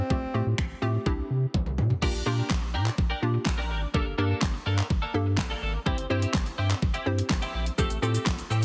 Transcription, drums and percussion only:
0, 0, Header, 1, 2, 480
1, 0, Start_track
1, 0, Tempo, 480000
1, 105, Time_signature, 4, 2, 24, 8
1, 8641, End_track
2, 0, Start_track
2, 0, Title_t, "Drums"
2, 103, Note_on_c, 9, 36, 104
2, 203, Note_off_c, 9, 36, 0
2, 582, Note_on_c, 9, 26, 103
2, 584, Note_on_c, 9, 36, 106
2, 682, Note_off_c, 9, 26, 0
2, 684, Note_off_c, 9, 36, 0
2, 1062, Note_on_c, 9, 36, 100
2, 1162, Note_off_c, 9, 36, 0
2, 1543, Note_on_c, 9, 36, 94
2, 1543, Note_on_c, 9, 48, 56
2, 1643, Note_off_c, 9, 36, 0
2, 1643, Note_off_c, 9, 48, 0
2, 1663, Note_on_c, 9, 47, 59
2, 1763, Note_off_c, 9, 47, 0
2, 1783, Note_on_c, 9, 45, 89
2, 1883, Note_off_c, 9, 45, 0
2, 1903, Note_on_c, 9, 43, 83
2, 2003, Note_off_c, 9, 43, 0
2, 2023, Note_on_c, 9, 36, 103
2, 2024, Note_on_c, 9, 49, 95
2, 2123, Note_off_c, 9, 36, 0
2, 2124, Note_off_c, 9, 49, 0
2, 2495, Note_on_c, 9, 38, 81
2, 2503, Note_on_c, 9, 39, 100
2, 2505, Note_on_c, 9, 36, 112
2, 2595, Note_off_c, 9, 38, 0
2, 2603, Note_off_c, 9, 39, 0
2, 2605, Note_off_c, 9, 36, 0
2, 2863, Note_on_c, 9, 39, 72
2, 2963, Note_off_c, 9, 39, 0
2, 2983, Note_on_c, 9, 36, 108
2, 3083, Note_off_c, 9, 36, 0
2, 3453, Note_on_c, 9, 38, 94
2, 3462, Note_on_c, 9, 39, 120
2, 3463, Note_on_c, 9, 36, 94
2, 3553, Note_off_c, 9, 38, 0
2, 3562, Note_off_c, 9, 39, 0
2, 3563, Note_off_c, 9, 36, 0
2, 3943, Note_on_c, 9, 36, 103
2, 4043, Note_off_c, 9, 36, 0
2, 4414, Note_on_c, 9, 38, 81
2, 4423, Note_on_c, 9, 39, 107
2, 4426, Note_on_c, 9, 36, 108
2, 4514, Note_off_c, 9, 38, 0
2, 4523, Note_off_c, 9, 39, 0
2, 4526, Note_off_c, 9, 36, 0
2, 4784, Note_on_c, 9, 39, 69
2, 4884, Note_off_c, 9, 39, 0
2, 4903, Note_on_c, 9, 36, 106
2, 5003, Note_off_c, 9, 36, 0
2, 5373, Note_on_c, 9, 38, 99
2, 5381, Note_on_c, 9, 39, 122
2, 5384, Note_on_c, 9, 36, 102
2, 5473, Note_off_c, 9, 38, 0
2, 5481, Note_off_c, 9, 39, 0
2, 5484, Note_off_c, 9, 36, 0
2, 5864, Note_on_c, 9, 36, 110
2, 5964, Note_off_c, 9, 36, 0
2, 5981, Note_on_c, 9, 42, 57
2, 6081, Note_off_c, 9, 42, 0
2, 6224, Note_on_c, 9, 42, 77
2, 6324, Note_off_c, 9, 42, 0
2, 6335, Note_on_c, 9, 38, 82
2, 6344, Note_on_c, 9, 39, 107
2, 6346, Note_on_c, 9, 36, 115
2, 6435, Note_off_c, 9, 38, 0
2, 6444, Note_off_c, 9, 39, 0
2, 6446, Note_off_c, 9, 36, 0
2, 6462, Note_on_c, 9, 42, 48
2, 6562, Note_off_c, 9, 42, 0
2, 6704, Note_on_c, 9, 39, 68
2, 6705, Note_on_c, 9, 42, 76
2, 6804, Note_off_c, 9, 39, 0
2, 6805, Note_off_c, 9, 42, 0
2, 6824, Note_on_c, 9, 36, 110
2, 6924, Note_off_c, 9, 36, 0
2, 6942, Note_on_c, 9, 42, 56
2, 7042, Note_off_c, 9, 42, 0
2, 7186, Note_on_c, 9, 42, 68
2, 7286, Note_off_c, 9, 42, 0
2, 7295, Note_on_c, 9, 38, 94
2, 7304, Note_on_c, 9, 39, 116
2, 7305, Note_on_c, 9, 36, 102
2, 7395, Note_off_c, 9, 38, 0
2, 7404, Note_off_c, 9, 39, 0
2, 7405, Note_off_c, 9, 36, 0
2, 7425, Note_on_c, 9, 42, 58
2, 7525, Note_off_c, 9, 42, 0
2, 7664, Note_on_c, 9, 42, 64
2, 7764, Note_off_c, 9, 42, 0
2, 7785, Note_on_c, 9, 82, 76
2, 7786, Note_on_c, 9, 36, 106
2, 7885, Note_off_c, 9, 82, 0
2, 7886, Note_off_c, 9, 36, 0
2, 7904, Note_on_c, 9, 42, 58
2, 7904, Note_on_c, 9, 82, 56
2, 8004, Note_off_c, 9, 42, 0
2, 8004, Note_off_c, 9, 82, 0
2, 8031, Note_on_c, 9, 82, 56
2, 8131, Note_off_c, 9, 82, 0
2, 8146, Note_on_c, 9, 42, 75
2, 8146, Note_on_c, 9, 82, 77
2, 8246, Note_off_c, 9, 42, 0
2, 8246, Note_off_c, 9, 82, 0
2, 8257, Note_on_c, 9, 38, 84
2, 8266, Note_on_c, 9, 39, 110
2, 8267, Note_on_c, 9, 36, 113
2, 8267, Note_on_c, 9, 82, 76
2, 8357, Note_off_c, 9, 38, 0
2, 8366, Note_off_c, 9, 39, 0
2, 8367, Note_off_c, 9, 36, 0
2, 8367, Note_off_c, 9, 82, 0
2, 8386, Note_on_c, 9, 42, 53
2, 8386, Note_on_c, 9, 82, 53
2, 8486, Note_off_c, 9, 42, 0
2, 8486, Note_off_c, 9, 82, 0
2, 8508, Note_on_c, 9, 82, 56
2, 8608, Note_off_c, 9, 82, 0
2, 8641, End_track
0, 0, End_of_file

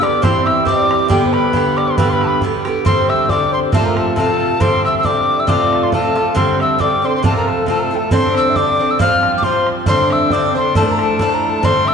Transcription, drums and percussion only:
0, 0, Header, 1, 2, 480
1, 0, Start_track
1, 0, Tempo, 438596
1, 250, Time_signature, 2, 2, 24, 8
1, 13059, End_track
2, 0, Start_track
2, 0, Title_t, "Bodhran"
2, 35, Note_on_c, 9, 64, 71
2, 144, Note_off_c, 9, 64, 0
2, 257, Note_on_c, 9, 64, 87
2, 366, Note_off_c, 9, 64, 0
2, 514, Note_on_c, 9, 64, 65
2, 624, Note_off_c, 9, 64, 0
2, 728, Note_on_c, 9, 64, 91
2, 837, Note_off_c, 9, 64, 0
2, 994, Note_on_c, 9, 64, 75
2, 1103, Note_off_c, 9, 64, 0
2, 1205, Note_on_c, 9, 64, 81
2, 1314, Note_off_c, 9, 64, 0
2, 1463, Note_on_c, 9, 64, 57
2, 1573, Note_off_c, 9, 64, 0
2, 1679, Note_on_c, 9, 64, 84
2, 1788, Note_off_c, 9, 64, 0
2, 1946, Note_on_c, 9, 64, 64
2, 2056, Note_off_c, 9, 64, 0
2, 2164, Note_on_c, 9, 64, 79
2, 2274, Note_off_c, 9, 64, 0
2, 2423, Note_on_c, 9, 64, 53
2, 2532, Note_off_c, 9, 64, 0
2, 2638, Note_on_c, 9, 64, 74
2, 2747, Note_off_c, 9, 64, 0
2, 2901, Note_on_c, 9, 64, 61
2, 3010, Note_off_c, 9, 64, 0
2, 3129, Note_on_c, 9, 64, 86
2, 3238, Note_off_c, 9, 64, 0
2, 3391, Note_on_c, 9, 64, 65
2, 3501, Note_off_c, 9, 64, 0
2, 3502, Note_on_c, 9, 64, 27
2, 3604, Note_off_c, 9, 64, 0
2, 3604, Note_on_c, 9, 64, 91
2, 3713, Note_off_c, 9, 64, 0
2, 4078, Note_on_c, 9, 64, 94
2, 4188, Note_off_c, 9, 64, 0
2, 4342, Note_on_c, 9, 64, 64
2, 4451, Note_off_c, 9, 64, 0
2, 4456, Note_on_c, 9, 64, 28
2, 4564, Note_off_c, 9, 64, 0
2, 4564, Note_on_c, 9, 64, 79
2, 4673, Note_off_c, 9, 64, 0
2, 5043, Note_on_c, 9, 64, 84
2, 5152, Note_off_c, 9, 64, 0
2, 5308, Note_on_c, 9, 64, 57
2, 5413, Note_off_c, 9, 64, 0
2, 5413, Note_on_c, 9, 64, 28
2, 5520, Note_off_c, 9, 64, 0
2, 5520, Note_on_c, 9, 64, 70
2, 5630, Note_off_c, 9, 64, 0
2, 5995, Note_on_c, 9, 64, 69
2, 6104, Note_off_c, 9, 64, 0
2, 6267, Note_on_c, 9, 64, 56
2, 6374, Note_off_c, 9, 64, 0
2, 6374, Note_on_c, 9, 64, 27
2, 6483, Note_off_c, 9, 64, 0
2, 6483, Note_on_c, 9, 64, 75
2, 6593, Note_off_c, 9, 64, 0
2, 6745, Note_on_c, 9, 64, 50
2, 6855, Note_off_c, 9, 64, 0
2, 6965, Note_on_c, 9, 64, 69
2, 7074, Note_off_c, 9, 64, 0
2, 7224, Note_on_c, 9, 64, 56
2, 7333, Note_off_c, 9, 64, 0
2, 7338, Note_on_c, 9, 64, 21
2, 7444, Note_off_c, 9, 64, 0
2, 7444, Note_on_c, 9, 64, 74
2, 7554, Note_off_c, 9, 64, 0
2, 7923, Note_on_c, 9, 64, 88
2, 8032, Note_off_c, 9, 64, 0
2, 8182, Note_on_c, 9, 64, 50
2, 8291, Note_off_c, 9, 64, 0
2, 8295, Note_on_c, 9, 64, 26
2, 8404, Note_off_c, 9, 64, 0
2, 8404, Note_on_c, 9, 64, 70
2, 8513, Note_off_c, 9, 64, 0
2, 8876, Note_on_c, 9, 64, 78
2, 8986, Note_off_c, 9, 64, 0
2, 9134, Note_on_c, 9, 64, 63
2, 9243, Note_off_c, 9, 64, 0
2, 9251, Note_on_c, 9, 64, 25
2, 9360, Note_off_c, 9, 64, 0
2, 9367, Note_on_c, 9, 64, 77
2, 9477, Note_off_c, 9, 64, 0
2, 9846, Note_on_c, 9, 64, 75
2, 9955, Note_off_c, 9, 64, 0
2, 10102, Note_on_c, 9, 64, 56
2, 10212, Note_off_c, 9, 64, 0
2, 10213, Note_on_c, 9, 64, 23
2, 10315, Note_off_c, 9, 64, 0
2, 10315, Note_on_c, 9, 64, 72
2, 10425, Note_off_c, 9, 64, 0
2, 10577, Note_on_c, 9, 64, 59
2, 10687, Note_off_c, 9, 64, 0
2, 10792, Note_on_c, 9, 64, 72
2, 10901, Note_off_c, 9, 64, 0
2, 11056, Note_on_c, 9, 64, 62
2, 11166, Note_off_c, 9, 64, 0
2, 11173, Note_on_c, 9, 64, 25
2, 11275, Note_off_c, 9, 64, 0
2, 11275, Note_on_c, 9, 64, 82
2, 11384, Note_off_c, 9, 64, 0
2, 11768, Note_on_c, 9, 64, 78
2, 11877, Note_off_c, 9, 64, 0
2, 12027, Note_on_c, 9, 64, 60
2, 12137, Note_off_c, 9, 64, 0
2, 12142, Note_on_c, 9, 64, 26
2, 12251, Note_off_c, 9, 64, 0
2, 12252, Note_on_c, 9, 64, 83
2, 12361, Note_off_c, 9, 64, 0
2, 12732, Note_on_c, 9, 64, 75
2, 12841, Note_off_c, 9, 64, 0
2, 12993, Note_on_c, 9, 64, 60
2, 13059, Note_off_c, 9, 64, 0
2, 13059, End_track
0, 0, End_of_file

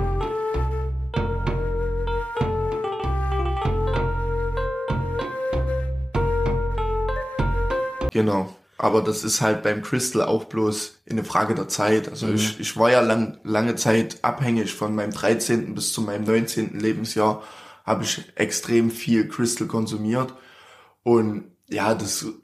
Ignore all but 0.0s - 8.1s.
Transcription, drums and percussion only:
0, 0, Header, 1, 2, 480
1, 0, Start_track
1, 0, Tempo, 623053
1, 898, Time_signature, 4, 2, 24, 8
1, 6233, End_track
2, 0, Start_track
2, 0, Title_t, "Frame drum"
2, 175, Note_on_c, 9, 64, 61
2, 252, Note_off_c, 9, 64, 0
2, 418, Note_on_c, 9, 64, 66
2, 495, Note_off_c, 9, 64, 0
2, 896, Note_on_c, 9, 64, 84
2, 973, Note_off_c, 9, 64, 0
2, 1130, Note_on_c, 9, 64, 86
2, 1207, Note_off_c, 9, 64, 0
2, 1856, Note_on_c, 9, 64, 84
2, 1933, Note_off_c, 9, 64, 0
2, 2094, Note_on_c, 9, 64, 60
2, 2171, Note_off_c, 9, 64, 0
2, 2340, Note_on_c, 9, 64, 66
2, 2417, Note_off_c, 9, 64, 0
2, 2813, Note_on_c, 9, 64, 78
2, 2890, Note_off_c, 9, 64, 0
2, 3049, Note_on_c, 9, 64, 81
2, 3126, Note_off_c, 9, 64, 0
2, 3773, Note_on_c, 9, 64, 81
2, 3850, Note_off_c, 9, 64, 0
2, 4016, Note_on_c, 9, 64, 68
2, 4093, Note_off_c, 9, 64, 0
2, 4260, Note_on_c, 9, 64, 73
2, 4337, Note_off_c, 9, 64, 0
2, 4735, Note_on_c, 9, 64, 81
2, 4812, Note_off_c, 9, 64, 0
2, 4975, Note_on_c, 9, 64, 82
2, 5052, Note_off_c, 9, 64, 0
2, 5691, Note_on_c, 9, 64, 87
2, 5768, Note_off_c, 9, 64, 0
2, 5934, Note_on_c, 9, 64, 64
2, 6011, Note_off_c, 9, 64, 0
2, 6172, Note_on_c, 9, 64, 74
2, 6233, Note_off_c, 9, 64, 0
2, 6233, End_track
0, 0, End_of_file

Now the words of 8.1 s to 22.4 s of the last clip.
Genau. Aber das ist halt beim Crystal auch bloß eine Frage der Zeit. Also ich, ich war ja lang, lange Zeit abhängig von meinem 13. bis zu meinem 19. Lebensjahr habe ich extrem viel Crystal konsumiert. Und ja, das